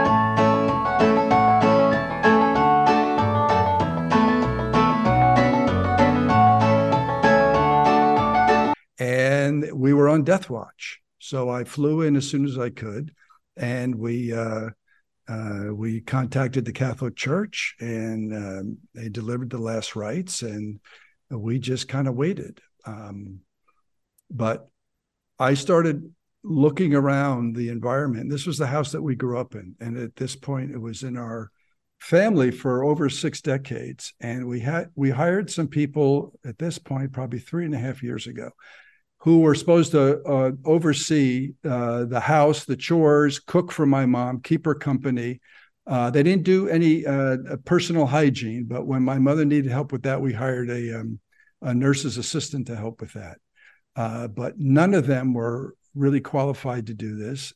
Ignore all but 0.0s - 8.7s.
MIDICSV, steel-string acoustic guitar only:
0, 0, Header, 1, 2, 480
1, 0, Start_track
1, 0, Key_signature, 3, "major"
1, 0, Tempo, 312012
1, 89, Time_signature, 4, 2, 24, 8
1, 13438, End_track
2, 0, Start_track
2, 0, Title_t, "Steel-string acoustic guitar"
2, 0, Program_c, 0, 25
2, 80, Note_on_c, 0, 45, 88
2, 559, Note_on_c, 0, 52, 82
2, 570, Note_on_c, 0, 57, 88
2, 582, Note_on_c, 0, 61, 94
2, 588, Note_on_c, 0, 64, 101
2, 1001, Note_off_c, 0, 45, 0
2, 1022, Note_off_c, 0, 52, 0
2, 1028, Note_off_c, 0, 57, 0
2, 1034, Note_off_c, 0, 61, 0
2, 1037, Note_off_c, 0, 64, 0
2, 1046, Note_on_c, 0, 40, 88
2, 1520, Note_on_c, 0, 52, 82
2, 1533, Note_on_c, 0, 57, 94
2, 1539, Note_on_c, 0, 61, 90
2, 1549, Note_on_c, 0, 64, 94
2, 1760, Note_off_c, 0, 64, 0
2, 1771, Note_off_c, 0, 52, 0
2, 1778, Note_off_c, 0, 57, 0
2, 1778, Note_on_c, 0, 64, 58
2, 1781, Note_off_c, 0, 61, 0
2, 1816, Note_on_c, 0, 61, 47
2, 1964, Note_off_c, 0, 40, 0
2, 1997, Note_off_c, 0, 64, 0
2, 2011, Note_on_c, 0, 45, 91
2, 2016, Note_off_c, 0, 61, 0
2, 2477, Note_on_c, 0, 52, 88
2, 2488, Note_on_c, 0, 57, 91
2, 2497, Note_on_c, 0, 61, 102
2, 2504, Note_on_c, 0, 64, 105
2, 2926, Note_off_c, 0, 45, 0
2, 2941, Note_off_c, 0, 52, 0
2, 2947, Note_off_c, 0, 57, 0
2, 2952, Note_off_c, 0, 61, 0
2, 2955, Note_off_c, 0, 64, 0
2, 2965, Note_on_c, 0, 40, 89
2, 3439, Note_on_c, 0, 52, 88
2, 3453, Note_on_c, 0, 57, 85
2, 3461, Note_on_c, 0, 61, 90
2, 3469, Note_on_c, 0, 64, 90
2, 3883, Note_off_c, 0, 40, 0
2, 3903, Note_off_c, 0, 52, 0
2, 3910, Note_off_c, 0, 57, 0
2, 3914, Note_off_c, 0, 61, 0
2, 3918, Note_off_c, 0, 64, 0
2, 3931, Note_on_c, 0, 50, 93
2, 4390, Note_off_c, 0, 50, 0
2, 4408, Note_on_c, 0, 50, 92
2, 4419, Note_on_c, 0, 57, 91
2, 4428, Note_on_c, 0, 62, 93
2, 4440, Note_on_c, 0, 66, 96
2, 4867, Note_off_c, 0, 50, 0
2, 4873, Note_off_c, 0, 57, 0
2, 4877, Note_off_c, 0, 62, 0
2, 4883, Note_off_c, 0, 66, 0
2, 4894, Note_on_c, 0, 44, 90
2, 5350, Note_off_c, 0, 44, 0
2, 5363, Note_on_c, 0, 42, 87
2, 5825, Note_off_c, 0, 42, 0
2, 5841, Note_on_c, 0, 40, 94
2, 6312, Note_on_c, 0, 52, 86
2, 6327, Note_on_c, 0, 57, 97
2, 6332, Note_on_c, 0, 59, 99
2, 6346, Note_on_c, 0, 64, 105
2, 6761, Note_off_c, 0, 40, 0
2, 6779, Note_off_c, 0, 52, 0
2, 6787, Note_off_c, 0, 57, 0
2, 6789, Note_off_c, 0, 59, 0
2, 6796, Note_off_c, 0, 64, 0
2, 6801, Note_on_c, 0, 45, 89
2, 7276, Note_on_c, 0, 52, 83
2, 7285, Note_on_c, 0, 57, 91
2, 7300, Note_on_c, 0, 59, 102
2, 7306, Note_on_c, 0, 64, 91
2, 7513, Note_off_c, 0, 64, 0
2, 7530, Note_off_c, 0, 52, 0
2, 7531, Note_on_c, 0, 64, 60
2, 7534, Note_off_c, 0, 57, 0
2, 7542, Note_off_c, 0, 59, 0
2, 7559, Note_on_c, 0, 59, 49
2, 7722, Note_off_c, 0, 45, 0
2, 7754, Note_off_c, 0, 64, 0
2, 7768, Note_off_c, 0, 59, 0
2, 7771, Note_on_c, 0, 47, 89
2, 8239, Note_on_c, 0, 50, 81
2, 8244, Note_on_c, 0, 59, 95
2, 8258, Note_on_c, 0, 61, 98
2, 8267, Note_on_c, 0, 66, 99
2, 8687, Note_off_c, 0, 47, 0
2, 8703, Note_off_c, 0, 50, 0
2, 8705, Note_off_c, 0, 59, 0
2, 8712, Note_off_c, 0, 61, 0
2, 8717, Note_off_c, 0, 66, 0
2, 8726, Note_on_c, 0, 42, 93
2, 9195, Note_on_c, 0, 50, 85
2, 9203, Note_on_c, 0, 59, 82
2, 9215, Note_on_c, 0, 61, 93
2, 9219, Note_on_c, 0, 66, 88
2, 9644, Note_off_c, 0, 42, 0
2, 9661, Note_off_c, 0, 50, 0
2, 9665, Note_off_c, 0, 59, 0
2, 9671, Note_off_c, 0, 61, 0
2, 9673, Note_off_c, 0, 66, 0
2, 9692, Note_on_c, 0, 45, 94
2, 10148, Note_on_c, 0, 52, 82
2, 10165, Note_on_c, 0, 57, 90
2, 10174, Note_on_c, 0, 61, 97
2, 10184, Note_on_c, 0, 64, 95
2, 10607, Note_off_c, 0, 45, 0
2, 10618, Note_off_c, 0, 52, 0
2, 10627, Note_off_c, 0, 57, 0
2, 10631, Note_off_c, 0, 61, 0
2, 10636, Note_off_c, 0, 64, 0
2, 10647, Note_on_c, 0, 40, 93
2, 11121, Note_on_c, 0, 52, 83
2, 11125, Note_on_c, 0, 57, 97
2, 11142, Note_on_c, 0, 61, 96
2, 11147, Note_on_c, 0, 64, 102
2, 11565, Note_off_c, 0, 40, 0
2, 11584, Note_off_c, 0, 52, 0
2, 11586, Note_off_c, 0, 57, 0
2, 11595, Note_off_c, 0, 61, 0
2, 11597, Note_off_c, 0, 64, 0
2, 11602, Note_on_c, 0, 50, 91
2, 12048, Note_off_c, 0, 50, 0
2, 12067, Note_on_c, 0, 50, 83
2, 12082, Note_on_c, 0, 57, 88
2, 12093, Note_on_c, 0, 62, 100
2, 12102, Note_on_c, 0, 66, 93
2, 12537, Note_off_c, 0, 50, 0
2, 12545, Note_off_c, 0, 57, 0
2, 12550, Note_off_c, 0, 62, 0
2, 12555, Note_off_c, 0, 66, 0
2, 12563, Note_on_c, 0, 45, 88
2, 13039, Note_on_c, 0, 50, 89
2, 13044, Note_on_c, 0, 57, 88
2, 13057, Note_on_c, 0, 62, 103
2, 13062, Note_on_c, 0, 66, 90
2, 13278, Note_off_c, 0, 66, 0
2, 13292, Note_off_c, 0, 50, 0
2, 13295, Note_off_c, 0, 57, 0
2, 13297, Note_on_c, 0, 66, 54
2, 13301, Note_off_c, 0, 62, 0
2, 13329, Note_on_c, 0, 62, 52
2, 13438, Note_off_c, 0, 45, 0
2, 13438, Note_off_c, 0, 62, 0
2, 13438, Note_off_c, 0, 66, 0
2, 13438, End_track
0, 0, End_of_file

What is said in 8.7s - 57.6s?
and we were on death watch. So I flew in as soon as I could, and we uh, uh, we contacted the Catholic Church, and um, they delivered the last rites, and we just kind of waited. Um, but I started looking around the environment. This was the house that we grew up in, and at this point, it was in our family for over six decades. And we had we hired some people at this point, probably three and a half years ago, who were supposed to uh, oversee uh, the house, the chores, cook for my mom, keep her company. Uh, they didn't do any uh, personal hygiene, but when my mother needed help with that, we hired a, um, a nurse's assistant to help with that. Uh, but none of them were really qualified to do this.